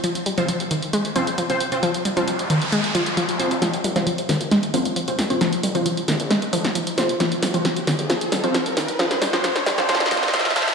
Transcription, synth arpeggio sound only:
X:1
M:4/4
L:1/16
Q:1/4=134
K:Fm
V:1 name="Synth arpeggio sound" clef=bass
F, z G, F, F, z E, z A, z F, z F, z3 | F, z G, F, F, z E, z A, z F, z F, z3 | F, z G, F, F, z E, z A, z F, z F, z3 | F, z G, F, F, z E, z A, z F, z F, z3 |
F, z G, F, F, z E, z F, z G, F, F, z E, z | F, z G, F, F, z G, F, F, z F, z F, z F, z |]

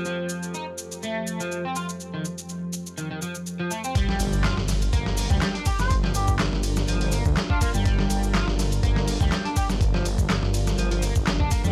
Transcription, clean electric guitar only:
X:1
M:4/4
L:1/16
Q:"Swing 16ths" 1/4=123
K:Gm
V:1 name="Clean electric guitar"
F,4 E z3 A,3 F,2 C F z | z E, z6 E, E, F, z2 F, A, C | G,4 F z3 B,3 G,2 D G z | z F, z6 F, F, B, z2 D B, G, |
G,4 F z3 B,3 G,2 D G z | z F, z6 F, F, B, z2 D B, G, |]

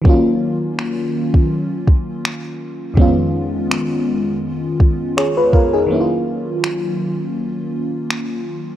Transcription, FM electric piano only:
X:1
M:4/4
L:1/16
Q:"Swing 16ths" 1/4=82
K:Ebm
V:1 name="FM electric piano"
z16 | z12 [Ad] [Fc] [FB] [EA]- | [EA] z12 z3 |]
V:2 name="FM electric piano"
[E,G,B,DF]16 | [F,,E,A,CDF]16 | [E,G,B,D_F=F]16 |]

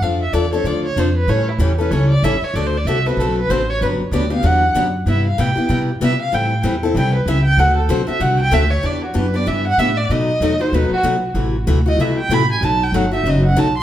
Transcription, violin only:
X:1
M:4/4
L:1/8
Q:"Swing" 1/4=191
K:Dmix
V:1 name="Violin"
=f e d ^c d c =c B | ^c E G B c d e c | (3d c d e B A B c ^c | B z d =f ^f2 z2 |
e =f g2 z2 e f | g2 z2 g B e g | f A c e f g e ^c | [K:Em] d F B d e f e d |
^d3 c B F z2 | z3 ^d e g b ^g | a g f e ^d f a c' |]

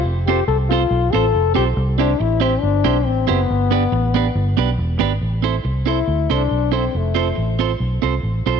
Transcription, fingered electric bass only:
X:1
M:4/4
L:1/8
Q:1/4=139
K:Am
V:1 name="Fingered electric bass" clef=bass
F,,,2 C,,2 B,,, A,,, F,,, B,,, | C,,2 A,,,2 G,,, B,,, A,,, ^F,,, | G,,,2 A,,,2 G,,, B,,, E,,, ^G,,, | A,,,2 C,,2 D,, C,, B,,,2 |
F,,,2 A,,,2 B,,, C,, A,,, B,,, |]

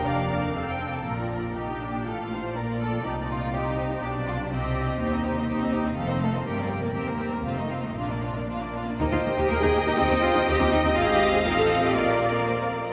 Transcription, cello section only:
X:1
M:2/4
L:1/16
Q:1/4=121
K:Bb
V:1 name="Cello section"
F,,4 F,,4 | B,,8 | A,,4 B,,4 | C,8 |
=B,,4 C,4 | E,,8 | F,,4 G,,4 | E,,4 F,,4 |
B,,6 z2 | [K:Eb] E F2 G B A2 G | E2 F2 G2 E2 | F G2 A B =A2 G |
F4 z4 |]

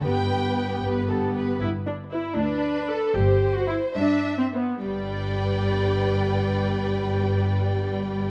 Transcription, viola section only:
X:1
M:6/8
L:1/16
Q:3/8=72
K:G
V:1 name="Viola section"
[B,G]2 [B,G]6 [B,G]4 | E2 D2 E2 D4 A2 | G3 F E2 D3 C B,2 | G,12- |
G,12 |]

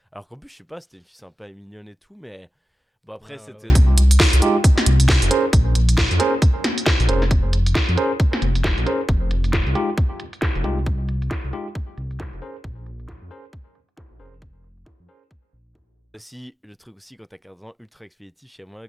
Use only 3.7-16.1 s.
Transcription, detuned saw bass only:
X:1
M:4/4
L:1/16
Q:"Swing 16ths" 1/4=135
K:Bbdor
V:1 name="Detuned saw bass" clef=bass
C,,4 z C,, z4 C,,3 F,,, z2 | B,,,4- B,,, F,, z6 z B,,, F,,,2- | F,,,4 z F,, z4 F,,,3 B,,, z2 | F,,,4- F,,, C,, z6 z F,,, C,,2- |
C,,4 z C,, z4 C,,3 F,,, z2 | B,,,4- B,,, F,, z6 z B,,, F,,,2- | F,,,4 z F,, z4 B,,,6 |]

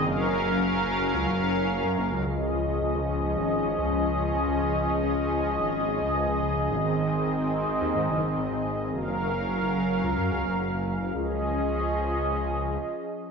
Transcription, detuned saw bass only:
X:1
M:4/4
L:1/16
Q:1/4=108
K:Db
V:1 name="Detuned saw bass" clef=bass
G,,, G,,, G,,, G,,, G,,, G,,, G,,, G,,, D,, G,,, G,,, G,,, G,,, G,, G,,, D,, | D,, D,, D,, D,, D,, D,, D,, D,, A,,, A,,, A,,, D,, D,, D,, D,, D,, | D,, D,, D,, D,, D,, D,, D,, D,, A,,, A,,, A,,, D,, D,, D,, D,, D,, | A,,, A,,, A,,, A,,, A,,, A,,, A,,, A,,, E,, A,, G,,, A,,, A,,, A,,, A,,, A,,, |
G,,, G,,, G,,, G,,, G,,, G,,, G,,, G,,, D,, G,, D,, G,,, G,,, G,,, G,,, G,,, | D,,12 z4 |]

